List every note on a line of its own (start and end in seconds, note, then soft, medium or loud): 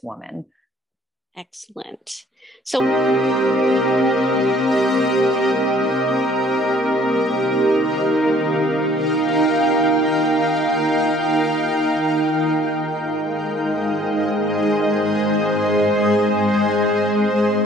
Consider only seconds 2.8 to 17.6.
2.80 8.47 C4 medium
2.80 8.46 G4 medium
2.80 14.69 A#4 medium
2.80 8.45 D#5 medium
5.97 14.70 D#4 medium
7.00 13.62 F5 medium
7.29 13.91 G5 medium
12.19 17.65 G#3 medium
12.73 17.65 D#5 medium
13.07 17.65 G#4 medium
13.07 17.65 C5 medium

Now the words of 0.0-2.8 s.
woman Excellent. So